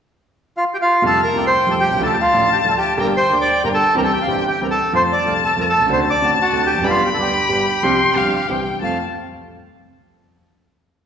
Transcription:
0.57 bandoneon F4 F5
0.74 bandoneon G4 G5
0.82 bandoneon F4 F5
1.02 grand piano F2 C3 F3 G3 A3 F4, bandoneon A3 F4 G4, violin F5
1.06 bandoneon A4 A5
1.23 bandoneon A#4 A#5
1.28 violin A5
1.34 grand piano C2 C3 G3 A3 F4, bandoneon A3 F4 G4, violin G5
1.47 bandoneon C5 C6
1.67 grand piano F2 C3 F3 G3 A3 F4, bandoneon A3 F4 G4
1.71 bandoneon A4 A5
1.80 bandoneon G4 G5
1.89 grand piano B1 C2
1.96 grand piano C#2
2.00 grand piano D2 D3 F3 A3 F4, bandoneon A3 D4 F4 A5, violin A5
2.05 bandoneon A4
2.13 bandoneon G4 G5
2.21 bandoneon F4 F5
2.32 grand piano A1 A2 D3 F3 A3 F4, bandoneon A3 D4 F4
2.53 bandoneon G4 G5
2.64 grand piano D2 D3 F3 A3 F4, bandoneon A3 D4 F4
2.69 bandoneon A4 A5
2.78 bandoneon G4 G5
2.97 grand piano G1 G2 D3 G3 A#3 G4, bandoneon A#3 D4 G4 A#4 A#5, violin G5
3.17 bandoneon C5 C6
3.30 grand piano D2 D3 G3 A#3 G4, bandoneon A#3 D4 G4
3.41 bandoneon D5 D6
3.63 grand piano G1 G2 D3 G3 A#3 G4, bandoneon A#3 D4 G4 A#4 A#5
3.74 bandoneon A4 A5
3.94 grand piano C2 C3 E3 G3 C4 G4, bandoneon C4 E4 G4 A#4 A#5, violin G5
4.05 bandoneon A4 A5
4.13 bandoneon G4 G5
4.22 bandoneon F5
4.27 grand piano G1 G2 E3 G3 C4 G4, bandoneon C4 E4 G4 G5
4.47 bandoneon G4 G5
4.61 grand piano C2 C3 E3 G3 C4 G4, bandoneon C4 E4 G4 A#4 A#5
4.71 bandoneon A4 A5
4.93 grand piano F2 F3 A3 C4 A4, bandoneon C4 F4 A4 C5 C6, violin A5
5.12 bandoneon D5 D6
5.25 grand piano C2 C3 F3 A3 C4 A4, bandoneon C4 F4 A4
5.45 bandoneon A4 A5
5.56 grand piano F2 F3 A3 C4 A4, bandoneon C4 F4 A4
5.61 bandoneon A#4 A#5
5.69 bandoneon A4 A5
5.78 grand piano B1 C2
5.86 grand piano C#2 D2 D3 A3 C4 F#4, violin A5
5.90 bandoneon C4 D4 F#4 C5 C6
6.10 bandoneon D5 D6
6.21 grand piano A1 A2 D3 A3 C4 F#4, bandoneon C4 D4 F#4
6.42 bandoneon F#4 F#5
6.52 grand piano D2 D3 A3 C4 F#4, bandoneon C4 D4 F#4
6.66 bandoneon G4 G5
6.74 grand piano E2 F2
6.81 grand piano G1 F#2 G2 D3 G3 B3 G4, violin B5
6.86 bandoneon B3 D4 F4 G4
6.91 bandoneon F5
7.06 bandoneon G4 G5
7.14 grand piano D2 D3 G3, bandoneon A4 A5
7.18 grand piano B3 G4, bandoneon B3 D4 G4
7.22 bandoneon G4 G5
7.49 grand piano G1 G2 D3 G3 B3 G4, bandoneon B3 D4 G4
7.83 grand piano C2 C3 F3 G3 C4 G4, bandoneon C4 F4 G4, violin C6
8.15 grand piano G1 G2 F3 G3 C4 G4, bandoneon C4 F4 G4, violin F5
8.49 grand piano C2 C3 E3 G3 C4 G4, bandoneon C4 E4 G4, violin G5
8.82 grand piano F2 A3 C4 F4, bandoneon C4 F4 A4 F5, violin A5

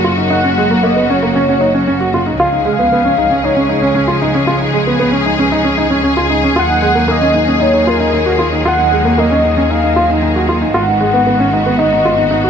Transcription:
Already playing: double bass section F#1, string section C#3 F#3 A#3 F#4
0.04 grand piano F4
0.18 grand piano D#4
0.30 grand piano D#4, soft synth lead F#5
0.44 grand piano C#4
0.58 grand piano G#3
0.71 grand piano A#3
0.83 grand piano A#3, soft synth lead D#5
0.96 grand piano B3
1.10 grand piano C#4, soft synth lead C#5
1.23 grand piano A#3
1.35 grand piano C#4
1.49 grand piano C#4
1.61 grand piano D#4
1.74 grand piano C#4
1.87 grand piano C#4
2.01 grand piano F#4
2.14 grand piano F4
2.26 grand piano D#4
2.39 double bass section C#2, string section C#3 F3 G#3 G#4, grand piano F4, soft synth lead F5
2.53 grand piano D#4
2.65 grand piano G#3
2.79 grand piano B3
2.92 grand piano B3
3.05 grand piano C#4
3.18 grand piano D#4
3.31 grand piano C#4
3.43 grand piano D#4, soft synth lead C#5
3.57 grand piano C#4
3.69 grand piano D#4
3.82 grand piano C#4
3.95 grand piano C#4
4.08 grand piano F4
4.22 grand piano D#4
4.35 grand piano C#4
4.47 grand piano F4
4.61 grand piano D#4
4.74 grand piano G#3
4.87 grand piano B3
4.99 grand piano B3
5.12 grand piano C#4
5.26 grand piano D#4
5.39 grand piano C#4
5.52 grand piano D#4
5.64 grand piano C#4
5.78 grand piano D#4
5.90 grand piano C#4
6.03 grand piano C#4
6.17 grand piano F4
6.30 grand piano D#4
6.44 grand piano C#4
6.56 double bass section D#2, string section D#3 F#3 A#3, grand piano F4, soft synth lead F#5
6.70 grand piano D#4
6.82 grand piano G#3
6.95 grand piano A#3
7.08 grand piano A#3, soft synth lead D#5
7.22 grand piano C#4
7.34 grand piano D#4
7.47 grand piano C#4
7.60 grand piano D#4, soft synth lead C#5
7.74 grand piano D#4
7.87 grand piano F4, soft synth lead A#4
8.00 grand piano D#4
8.13 grand piano D#4
8.26 grand piano F#4
8.39 grand piano F4
8.52 grand piano D#4
8.65 grand piano F4, soft synth lead F#5
8.79 grand piano D#4
8.92 grand piano G#3
9.05 grand piano A#3
9.18 grand piano A#3, soft synth lead D#5
9.31 grand piano C#4
9.44 grand piano D#4
9.57 grand piano C#4
9.70 grand piano D#4, soft synth lead F5
9.84 grand piano D#4
9.96 grand piano F4
10.10 grand piano D#4
10.22 grand piano D#4
10.36 grand piano F#4
10.49 grand piano F4
10.62 grand piano D#4
10.73 double bass section G#1, string section G#3 B3 F#4, grand piano F4, soft synth lead F#5
10.88 grand piano D#4
11.01 grand piano G#3
11.14 grand piano B3
11.27 grand piano B3
11.40 grand piano C#4
11.53 grand piano D#4
11.66 grand piano B3
11.77 grand piano D#4, soft synth lead D#5
11.93 grand piano D#4
12.05 grand piano F4
12.18 grand piano D#4
12.31 grand piano D#4
12.44 grand piano F#4

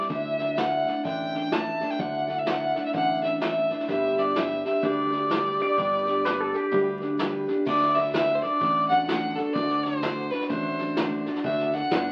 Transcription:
0.01 snare
0.09 fingered electric bass D2, steel-string acoustic guitar D3 A3 D4 E4 A4, fiddle E5, kick, snare
0.39 steel-string acoustic guitar D4 E4 A4, snare
0.57 steel-string acoustic guitar A3 D4 E4 A4, fiddle F#5, snare, hi-hat pedal
0.86 steel-string acoustic guitar D4 E4 A4, snare
1.04 fingered electric bass A1, steel-string acoustic guitar D3 A3 D4 E4 A4, fiddle G5, kick, snare
1.33 steel-string acoustic guitar D4 E4 A4, snare
1.51 steel-string acoustic guitar A3 D4 E4 A4, fiddle A5, snare, hi-hat pedal
1.81 steel-string acoustic guitar D4 E4 A4, snare
1.90 fiddle G5, snare
1.99 fingered electric bass D2, steel-string acoustic guitar D3 A3 D4 E4 A4, fiddle F#5, kick, snare
2.28 steel-string acoustic guitar D4 E4 A4, snare
2.39 fiddle E5
2.46 steel-string acoustic guitar A3 D4 E4 A4, fiddle F#5, snare, hi-hat pedal
2.75 steel-string acoustic guitar D4 E4 A4, snare
2.86 fiddle E5
2.93 fingered electric bass A1, steel-string acoustic guitar D3 A3 D4 E4 A4, fiddle F#5, kick, snare
3.22 steel-string acoustic guitar D4 E4 A4, fiddle E5, snare
3.40 steel-string acoustic guitar A3 D4 E4 A4, fiddle E5, snare, hi-hat pedal
3.69 steel-string acoustic guitar D4 E4 A4, snare
3.80 snare
3.87 fingered electric bass G1, steel-string acoustic guitar G3 D4 G4 B4, fiddle E5, kick, snare
4.16 steel-string acoustic guitar D4 G4 B4, fiddle D5, snare
4.35 steel-string acoustic guitar G3 D4 G4 B4, fiddle E5, snare, hi-hat pedal
4.64 steel-string acoustic guitar D4 G4 B4, fiddle E5, snare
4.82 fingered electric bass D2, steel-string acoustic guitar G3 D4 G4 B4, fiddle D5, kick, snare
5.11 steel-string acoustic guitar D4 G4 B4, snare
5.29 steel-string acoustic guitar G3 D4 G4 B4, snare, hi-hat pedal
5.58 steel-string acoustic guitar D4 G4 B4, pedal steel guitar D5, snare
5.76 fingered electric bass G1, steel-string acoustic guitar G3 D4 G4 B4, kick, snare
6.05 steel-string acoustic guitar D4 G4 B4, snare
6.24 steel-string acoustic guitar G3 D4 B4, snare, hi-hat pedal
6.40 pedal steel guitar A4
6.53 steel-string acoustic guitar D4 G4 B4, snare
6.71 fingered electric bass D2, steel-string acoustic guitar G3 D4 G4 B4, kick, snare
7.00 steel-string acoustic guitar D4 G4 B4, snare
7.18 steel-string acoustic guitar G3 D4 G4 B4, snare, hi-hat pedal
7.47 steel-string acoustic guitar D4 G4 B4, snare
7.65 fingered electric bass D2, steel-string acoustic guitar D3 A3 D4 F#4 A4, fiddle D5, kick, snare, crash
7.82 snare
7.95 steel-string acoustic guitar D4 F#4 A4, fiddle E5, snare
8.13 steel-string acoustic guitar D3 A3 D4 F#4 A4, fiddle E5, kick, snare, hi-hat pedal
8.35 fiddle C5
8.42 steel-string acoustic guitar D4 F#4 A4, fiddle D5, snare
8.61 fingered electric bass A1, steel-string acoustic guitar A3 D4 F#4 A4, kick, snare
8.88 steel-string acoustic guitar D4 F#4 A4, fiddle F#5, snare
9.06 steel-string acoustic guitar D3 A3 D4 F#4 A4, fiddle F#5, kick, snare, hi-hat pedal
9.35 steel-string acoustic guitar D4 F#4 A4, fiddle A4, snare
9.53 fingered electric bass D2, steel-string acoustic guitar D3 A3 D4 F#4 A4, fiddle D5, kick, snare
9.70 snare
9.84 steel-string acoustic guitar D4 F#4 A4, fiddle C5, snare
10.02 steel-string acoustic guitar D3 A3 D4 F#4 A4, kick, snare, hi-hat pedal
10.30 steel-string acoustic guitar D4 F#4 A4, fiddle B4, snare
10.41 snare
10.49 fingered electric bass A1, steel-string acoustic guitar A3 D4 F#4 A4, fiddle C5, kick, snare
10.79 steel-string acoustic guitar D4 F#4 A4, snare
10.97 steel-string acoustic guitar D3 A3 D4 F#4 A4, kick, snare, hi-hat pedal
11.26 steel-string acoustic guitar D4 F#4 A4, snare
11.35 snare
11.44 fingered electric bass D2, steel-string acoustic guitar D3 A3 D4 F#4 A4, fiddle E5, kick, snare
11.59 snare
11.66 fiddle E5
11.73 steel-string acoustic guitar D4 F#4 A4, fiddle F#5, snare
11.91 fingered electric bass G1, steel-string acoustic guitar D3 A3 D4 F#4 A4, kick, snare, hi-hat pedal

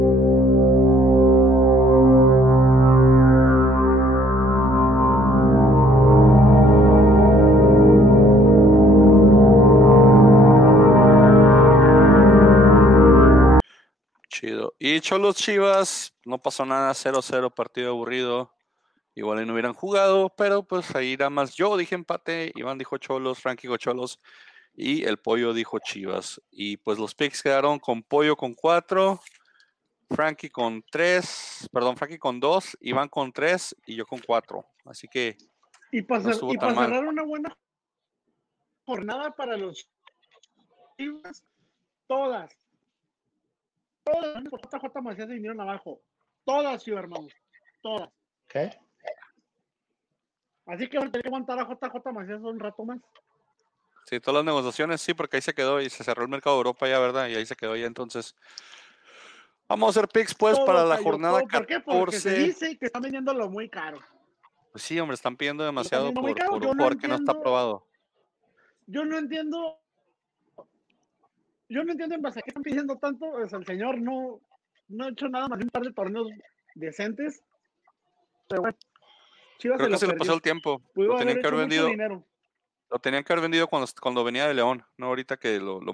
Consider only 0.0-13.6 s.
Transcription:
Already playing: synth drone C2 C3, ambient pad C4 G4 C5
4.04 ambient pad G#3
4.36 ambient pad D#4
4.54 ambient pad A#4

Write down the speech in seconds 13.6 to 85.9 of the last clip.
Chido. Y Cholos Chivas, no pasó nada, 0-0, partido aburrido. Igual y no hubieran jugado, pero pues ahí nada más yo dije empate, Iván dijo Cholos, Frankie dijo Cholos y el Pollo dijo Chivas. Y pues los picks quedaron con Pollo con 4, Frankie con 3, perdón, Frankie con 2, Iván con 3 y yo con 4. Así que Y para, No y cerrar una buena jornada para los Chivas, todas, todas, por JJ Macías se vinieron abajo. Todas, sí, hermanos. Todas. ¿Qué? Así que van a tener que aguantar a JJ Macías un rato más. Sí, todas las negociaciones, sí, porque ahí se quedó y se cerró el mercado de Europa ya, ¿verdad? Y ahí se quedó ya entonces. Vamos a hacer picks pues Todo para la cayó, jornada todo. ¿Por qué? Porque se 14. dice que están vendiéndolo muy caro. Pues sí, hombre, están pidiendo demasiado por, por un no jugador que no está aprobado. Yo no entiendo. Yo no entiendo en base a qué están pidiendo tanto. Sea, el señor no, no ha hecho nada más que un par de torneos decentes. Pero bueno, Chivas Creo que lo se le pasó el tiempo. Pudo Lo tenían que haber vendido. Lo tenían que haber vendido cuando, cuando venía de León, no ahorita que lo, lo